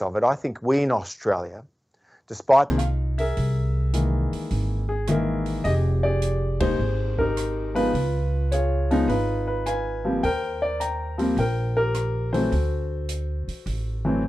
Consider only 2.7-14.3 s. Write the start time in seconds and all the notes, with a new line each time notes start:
Already playing: C2 D#4 F4
2.78 F5, cross-stick, closed hi-hat
3.18 G#4 A#4 E5, open hi-hat
3.37 C2, open hi-hat
3.93 D#3 E3 G#3 A#3, closed hi-hat
4.33 muted upright bass stroke, open hi-hat
4.51 G#1, open hi-hat
4.89 G#4
5.07 D#3 E3 G#3 A#3 G#4 A#4 E5, cross-stick, closed hi-hat
5.46 open hi-hat
5.64 F1 G4 G#4 D#5, open hi-hat
6.03 G4 G#4 D5
6.22 closed hi-hat
6.60 G3 G#3 A#3 D#4 G#4 C5, kick, ride
6.79 G#1
7.18 D#4 G4 A#4, kick
7.37 cross-stick, closed hi-hat
7.75 F3 G#3 B3 D#4 F4 B4, open hi-hat
7.94 C#2, open hi-hat
8.52 F4 G#4 C#5, closed hi-hat
8.91 F3 G#3 B3 D#4, open hi-hat
9.08 G#1 D#4 F4 B4, open hi-hat
9.47 B4
9.66 B4 F5 G#5, cross-stick, closed hi-hat
10.05 F3 G3 A#3 C4
10.23 D#2 A#4 C5 G5, open hi-hat
10.62 D5
10.80 G5 A#5, closed hi-hat
11.18 F3 G3 A#3 C4, open hi-hat
11.37 A#1 A#4 C5 G5, open hi-hat
11.77 G4 A#4
11.94 cross-stick, closed hi-hat
12.33 E3 F#3 A3 C4 F#4 A4 C5, open hi-hat
12.52 D2, open hi-hat
13.09 closed hi-hat
13.47 muted upright bass stroke, open hi-hat
13.66 A1, open hi-hat
14.05 E3 F#3 A3 C4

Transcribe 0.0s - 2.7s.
of it, I think we in Australia, despite